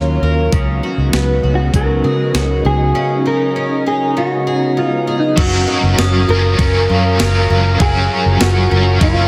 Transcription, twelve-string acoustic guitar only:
0.00 0.53 D#3 medium
0.00 1.74 F#3 medium
0.00 1.13 C#4 medium
0.00 0.59 F4 soft
0.00 0.22 A#4 medium
0.23 0.59 A#4 medium
0.53 2.94 C#3 medium
0.83 1.43 F#4 medium
1.14 3.01 B3 medium
1.43 2.34 F#4 soft
1.74 4.50 F#3 medium
2.04 2.64 G#4 medium
2.34 3.25 F#4 medium
2.65 4.47 G#4 medium
2.95 4.15 C#3 medium
3.26 3.85 D#4 medium
3.56 4.80 C#4 medium
3.86 4.23 D#4 medium
4.17 5.44 C#3 medium
4.47 5.06 G#4 medium
4.77 5.44 D#4 medium
5.07 5.44 G#4 medium
5.38 7.79 F#3 medium
5.68 5.82 D#4 medium
5.99 6.59 C#4 medium
6.29 7.19 A#4 medium
6.59 8.41 C#4 medium
6.89 7.50 F4 medium
7.20 8.70 A#4 medium
7.50 9.28 F4 medium
7.81 9.28 F#3 medium
8.41 9.01 C#4 medium
8.71 9.28 A#4 medium
9.02 9.28 C#4 medium

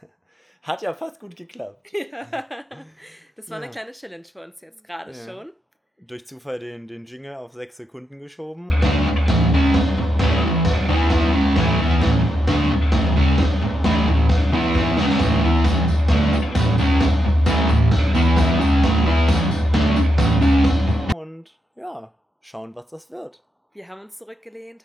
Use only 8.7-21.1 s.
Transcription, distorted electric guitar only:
8.84 9.06 D3 medium
8.84 9.06 A3 medium
8.84 9.06 D4 loud
9.08 muted distorted electric guitar stroke medium
9.30 9.48 A2 medium
9.30 9.48 E3 medium
9.54 9.75 C#3 medium
9.54 9.75 G#3 loud
9.54 9.75 C#4 loud
9.76 muted distorted electric guitar stroke medium
9.98 muted distorted electric guitar stroke soft
10.21 10.43 A2 loud
10.21 10.43 E3 medium
10.21 10.43 A3 medium
10.44 10.62 A2 medium
10.44 10.62 E3 medium
10.89 11.33 E3 medium
10.89 11.33 B3 medium
10.89 11.33 E4 loud
11.34 11.56 C#3 loud
11.34 11.56 G#3 loud
11.34 11.56 C#4 loud
11.57 11.79 A2 medium
11.57 11.79 E3 loud
11.57 11.79 A3 medium
11.80 12.02 E3 medium
11.80 12.02 B3 medium
11.80 12.02 E4 medium
12.04 12.21 A2 medium
12.04 12.21 E3 medium
12.48 12.70 D3 loud
12.48 12.70 A3 medium
12.48 12.70 D4 loud
12.72 muted distorted electric guitar stroke medium
12.95 13.12 A2 medium
12.95 13.12 E3 medium
13.17 13.38 C#3 medium
13.17 13.38 G#3 loud
13.17 13.39 C#4 loud
13.41 muted distorted electric guitar stroke medium
13.63 muted distorted electric guitar stroke medium
13.85 14.06 A2 medium
13.85 14.07 E3 loud
13.85 14.07 A3 loud
14.08 14.25 A2 medium
14.08 14.25 E3 medium
14.52 14.97 E3 medium
14.52 14.97 B3 medium
14.52 14.98 E4 loud
14.98 15.19 C#3 medium
14.98 15.20 G#3 loud
14.98 15.20 C#4 loud
15.21 15.42 A2 loud
15.21 15.42 E3 medium
15.21 15.43 A3 loud
15.43 15.65 E3 medium
15.43 15.65 B3 medium
15.43 15.66 E4 medium
15.65 15.84 A2 medium
15.65 15.84 E3 medium
16.11 16.32 D3 medium
16.11 16.33 A3 medium
16.11 16.33 D4 loud
16.33 muted distorted electric guitar stroke medium
16.55 16.74 A2 medium
16.55 16.74 E3 medium
16.79 17.01 C#3 medium
16.79 17.01 G#3 medium
16.79 17.02 C#4 medium
17.02 muted distorted electric guitar stroke medium
17.25 muted distorted electric guitar stroke medium
17.47 17.68 A2 medium
17.47 17.69 E3 loud
17.47 17.70 A3 loud
17.70 17.88 A2 medium
17.70 17.88 E3 medium
18.15 18.60 E3 medium
18.15 18.60 B3 loud
18.15 18.60 E4 medium
18.60 18.82 C#3 loud
18.60 18.83 G#3 loud
18.60 18.83 C#4 loud
18.84 19.05 A2 medium
18.84 19.04 E3 loud
18.84 19.06 A3 loud
19.05 19.27 E3 medium
19.05 19.28 B3 medium
19.05 19.28 E4 medium
19.29 19.47 A2 medium
19.29 19.47 E3 medium
19.74 19.96 D3 medium
19.74 19.96 A3 medium
19.74 19.96 D4 medium
19.98 muted distorted electric guitar stroke medium
20.18 20.37 A2 medium
20.18 20.37 E3 medium
20.41 20.64 C#3 medium
20.41 20.64 G#3 medium
20.41 20.65 C#4 loud
20.65 muted distorted electric guitar stroke medium
20.88 muted distorted electric guitar stroke soft
21.09 21.12 A2 medium

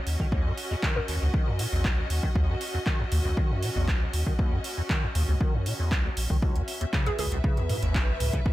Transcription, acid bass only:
0.20 0.27 D#3 medium
0.32 0.47 D#2 medium
0.45 0.52 F#2 medium
0.71 0.75 E2 medium
0.83 0.98 D#3 medium
0.96 1.00 D#2 loud
1.09 1.16 D#2 medium
1.22 1.28 D#2 medium
1.34 1.48 D#3 medium
1.47 1.61 F#2 medium
1.59 1.67 A#2 medium
1.72 1.86 E2 medium
1.85 1.99 C#2 medium
1.98 2.02 D#2 loud
2.23 2.30 D#3 medium
2.36 2.50 D#2 medium
2.49 2.56 F#2 medium
2.74 2.78 E2 medium
2.86 3.01 D#3 medium
3.00 3.04 D#2 loud
3.12 3.19 D#2 medium
3.25 3.32 D#2 medium
3.37 3.52 D#3 medium
3.50 3.64 F#2 medium
3.63 3.70 A#2 medium
3.76 3.90 E2 medium
3.88 4.03 C#2 medium
4.01 4.05 D#2 loud
4.26 4.33 D#3 medium
4.39 4.54 D#2 medium
4.52 4.59 F#2 medium
4.77 4.82 E2 medium
4.90 5.04 D#3 medium
5.03 5.07 D#2 loud
5.15 5.22 D#2 medium
5.28 5.35 D#2 medium
5.41 5.55 D#3 medium
5.54 5.68 F#2 medium
5.66 5.73 A#2 medium
5.79 5.93 E2 medium
5.91 6.06 C#2 medium
6.05 6.09 D#2 loud
6.30 6.37 D#3 medium
6.42 6.57 C#2 medium
6.55 6.62 E2 medium
6.81 6.85 D#2 medium
6.93 7.08 C#3 medium
7.06 7.10 C#2 loud
7.19 7.26 C#2 medium
7.32 7.39 C#2 medium
7.44 7.59 C#3 medium
7.57 7.71 E2 medium
7.70 7.77 G#2 medium
7.82 7.96 D#2 medium
7.95 8.09 B1 medium
8.08 8.12 C#2 loud
8.33 8.40 C#3 medium
8.46 8.53 C#2 medium

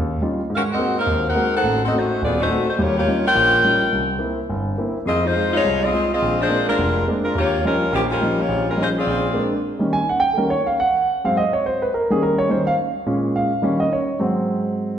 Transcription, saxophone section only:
0.54 0.61 C#4 medium
0.54 0.61 F#4 medium
0.54 0.61 A#4 medium
0.54 0.61 F5 medium
0.70 0.95 C4 medium
0.70 0.95 F#4 medium
0.70 0.95 A#4 medium
0.70 0.95 D#5 medium
0.98 1.23 D#4 medium
0.98 1.23 A#4 medium
0.98 1.23 C5 medium
0.98 1.23 F5 medium
1.27 1.54 D#4 medium
1.27 1.54 A#4 medium
1.27 1.54 C5 medium
1.27 1.54 F#5 medium
1.55 1.80 D#4 medium
1.55 1.81 A4 medium
1.55 1.81 C5 medium
1.55 1.80 F#5 medium
1.84 1.93 C4 medium
1.84 1.93 F#4 medium
1.84 1.93 A4 medium
1.84 1.93 D#5 medium
1.96 2.23 A3 medium
1.96 2.23 D#4 medium
1.96 2.23 F#4 medium
1.96 2.23 C5 medium
2.23 2.38 B3 medium
2.23 2.38 F4 medium
2.23 2.38 G#4 medium
2.23 2.38 D5 medium
2.40 2.66 A3 medium
2.40 2.65 D#4 medium
2.40 2.65 F#4 medium
2.40 2.66 C5 medium
2.68 2.78 A3 medium
2.68 2.78 D#4 medium
2.68 2.78 F#4 medium
2.68 2.78 C5 medium
2.80 2.96 A#3 medium
2.80 2.96 F4 medium
2.80 2.95 G4 medium
2.80 2.96 C#5 medium
2.96 3.23 A#3 medium
2.96 3.23 F4 medium
2.96 3.22 G4 medium
2.96 3.23 C#5 medium
3.26 3.89 F4 medium
3.26 4.06 A#4 medium
3.26 3.89 C#5 medium
3.26 4.06 G5 loud
5.05 5.22 C4 medium
5.05 5.22 F4 medium
5.05 5.22 G#4 medium
5.05 5.22 D#5 medium
5.23 5.52 G#3 medium
5.23 5.52 D#4 medium
5.23 5.52 F4 medium
5.23 5.52 C5 medium
5.53 5.79 G#3 medium
5.53 5.79 D#4 medium
5.53 5.79 F4 medium
5.53 5.79 C#5 medium
5.82 6.10 C4 medium
5.82 6.10 F4 medium
5.82 6.10 G#4 medium
5.82 6.10 D#5 medium
6.12 6.37 C4 medium
6.12 6.37 F4 medium
6.12 6.37 G#4 medium
6.12 6.37 D#5 medium
6.39 6.65 G#3 medium
6.39 6.65 D4 medium
6.39 6.65 F4 medium
6.39 6.65 C5 medium
6.68 7.04 G#3 medium
6.68 7.04 D4 medium
6.68 7.05 F4 medium
6.68 7.04 A#4 medium
7.25 7.35 G#3 medium
7.25 7.35 D4 medium
7.25 7.35 F4 medium
7.25 7.35 A#4 medium
7.36 7.62 A#3 medium
7.36 7.62 F4 medium
7.36 7.62 G4 medium
7.36 7.62 C#5 medium
7.65 7.90 G3 medium
7.65 7.91 C#4 medium
7.65 7.91 F4 medium
7.65 7.91 A#4 medium
7.93 8.01 F3 medium
7.93 8.01 A#3 medium
7.93 8.01 C#4 medium
7.93 8.01 G4 medium
8.10 8.36 G3 medium
8.10 8.36 C#4 medium
8.10 8.36 F4 medium
8.10 8.36 A#4 medium
8.38 8.67 A#3 medium
8.38 8.67 F4 medium
8.38 8.66 G4 medium
8.38 8.67 C#5 medium
8.68 8.78 G3 medium
8.68 8.78 C#4 medium
8.68 8.78 F4 medium
8.68 8.78 A#4 medium
8.81 8.88 G#3 medium
8.81 8.88 C#4 medium
8.81 8.88 F4 medium
8.81 8.88 C5 medium
8.97 9.50 C4 medium
8.97 9.49 F4 medium
8.97 9.49 G#4 medium
8.97 9.49 D5 medium

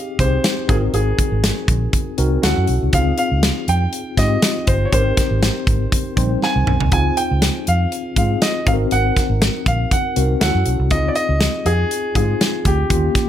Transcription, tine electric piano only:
0.00 0.19 C4 medium
0.00 0.19 D#4 medium
0.00 0.20 G4 medium
0.00 0.20 G#4 medium
0.19 0.67 C4 medium
0.19 0.67 D#4 soft
0.19 0.69 G4 soft
0.19 0.70 G#4 medium
0.68 1.57 C4 medium
0.68 1.57 D#4 medium
0.68 1.58 F#4 medium
0.68 1.58 A#4 medium
2.18 2.43 C4 medium
2.18 2.43 D#4 medium
2.18 2.42 F#4 medium
2.18 2.44 A#4 medium
2.42 2.87 C#4 medium
2.42 2.87 E4 medium
2.42 2.88 F#4 medium
2.42 2.88 A4 medium
2.93 3.82 C4 medium
2.93 3.82 D#4 medium
2.93 3.82 F4 medium
2.93 3.82 G#4 medium
4.17 4.84 C4 medium
4.17 4.84 D#4 medium
4.17 4.84 F4 medium
4.17 4.85 G4 medium
4.92 5.81 C4 medium
4.92 5.81 D#4 medium
4.92 5.81 G4 medium
4.92 5.82 A#4 medium
6.16 6.84 G3 medium
6.16 6.83 C4 medium
6.16 6.84 D#4 medium
6.16 6.84 C5 medium
6.91 7.80 C4 medium
6.91 7.81 D#4 medium
6.91 7.81 F4 medium
6.91 7.81 G#4 medium
8.16 8.65 C4 soft
8.16 8.65 D#4 soft
8.16 8.67 F4 medium
8.16 8.67 G#4 medium
8.66 9.55 C4 medium
8.66 9.55 D#4 medium
8.66 9.55 F#4 medium
8.66 8.73 A4 medium
8.73 9.58 A#4 medium
10.16 10.41 C4 medium
10.16 10.41 D#4 medium
10.16 10.40 F#4 soft
10.16 10.41 A#4 medium
10.40 10.85 C#4 medium
10.40 10.85 E4 medium
10.40 10.85 F#4 medium
10.40 10.86 A4 medium
10.91 11.79 C4 medium
10.91 11.80 D#4 medium
10.91 11.80 F4 medium
10.91 11.80 G#4 medium
12.15 12.82 C4 medium
12.15 12.82 D#4 medium
12.15 12.82 F4 medium
12.15 12.82 G#4 medium
12.90 13.29 A#3 medium
12.90 13.29 C#4 medium
12.90 13.29 F4 medium
12.90 13.29 G4 medium

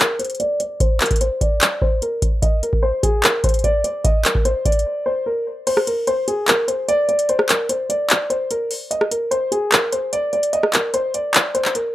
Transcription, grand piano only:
0.00 0.17 A#4 medium
0.19 0.37 C5 medium
0.40 0.58 D5 loud
0.60 0.78 D5 medium
0.81 0.99 C5 medium
1.01 1.19 A#4 medium
1.21 1.39 C5 medium
1.41 1.79 D5 medium
1.82 2.00 C5 medium
2.02 2.20 A#4 medium
2.42 2.60 D#5 medium
2.63 2.81 A#4 medium
2.83 3.01 C5 medium
3.03 3.21 G#4 medium
3.24 3.42 A#4 medium
3.44 3.62 C5 medium
3.64 3.82 D5 medium
3.84 4.02 D5 medium
4.04 4.23 D#5 medium
4.25 4.43 A#4 medium
4.45 4.63 C5 medium
4.66 5.04 D5 medium
5.06 5.24 C5 medium
5.26 5.44 A#4 medium
5.67 5.85 C5 medium
5.87 6.05 A#4 medium
6.07 6.25 C5 medium
6.28 6.46 G#4 medium
6.48 6.66 A#4 loud
6.68 6.86 C5 medium
6.88 7.07 D5 loud
7.09 7.27 D5 medium
7.29 7.47 C5 medium
7.49 7.67 A#4 medium
7.69 7.87 C5 medium
7.90 8.28 D5 medium
8.30 8.48 C5 medium
8.51 8.69 A#4 medium
8.91 9.09 D#5 medium
9.11 9.29 A#4 medium
9.31 9.49 C5 medium
9.52 9.70 G#4 medium
9.72 9.90 A#4 medium
9.92 10.11 C5 medium
10.13 10.31 D5 medium
10.33 10.51 D5 medium
10.53 10.71 D#5 medium
10.73 10.92 A#4 medium
10.94 11.12 C5 medium
11.14 11.52 D5 medium
11.55 11.73 C5 medium
11.75 11.93 A#4 medium

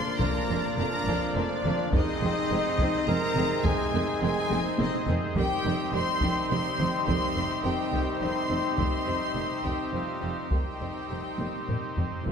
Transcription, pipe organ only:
0.00 1.89 A#3 medium
0.00 1.88 D4 medium
0.00 1.89 F4 medium
0.00 1.89 D5 medium
1.92 5.33 C4 medium
1.92 5.34 D#4 medium
1.92 5.36 G#4 medium
1.92 5.34 C5 medium
5.35 10.47 C4 medium
5.35 10.48 D#4 medium
5.35 10.50 G4 medium
5.35 10.48 C5 medium
10.51 12.24 C4 soft
10.51 12.24 D#4 soft
10.51 12.24 G4 soft
10.51 12.24 C5 soft

